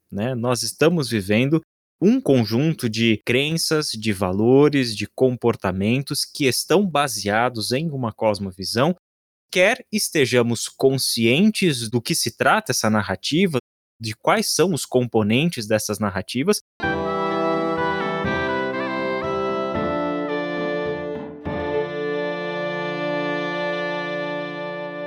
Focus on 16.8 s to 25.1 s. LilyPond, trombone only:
\new Staff \with { instrumentName = "Trombone" } { \clef bass \time 3/4 \key d \dorian \tempo 4 = 106 g2 g4 | g4 g4 g4 | f4 f4. r8 | f2.~ |
f2. | }